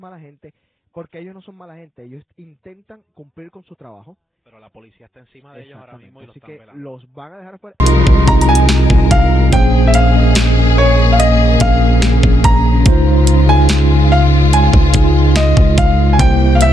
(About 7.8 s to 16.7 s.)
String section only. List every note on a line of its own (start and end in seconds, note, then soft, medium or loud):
7.80 9.49 F3 medium
7.80 9.49 G#3 medium
7.80 9.49 D#4 medium
7.80 9.49 A#4 medium
9.52 16.15 C#3 medium
9.52 12.82 A#3 medium
9.52 12.82 G#4 medium
12.86 16.16 G#3 medium
12.86 16.16 F4 medium
16.19 16.73 E3 medium
16.19 16.73 A#3 medium
16.19 16.73 G5 medium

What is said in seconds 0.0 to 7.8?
mala gente, porque ellos no son mala gente. Ellos intentan cumplir con su trabajo. Pero la policía está encima de ellos ahora mismo y los Así están que velando. los van a dejar fuera.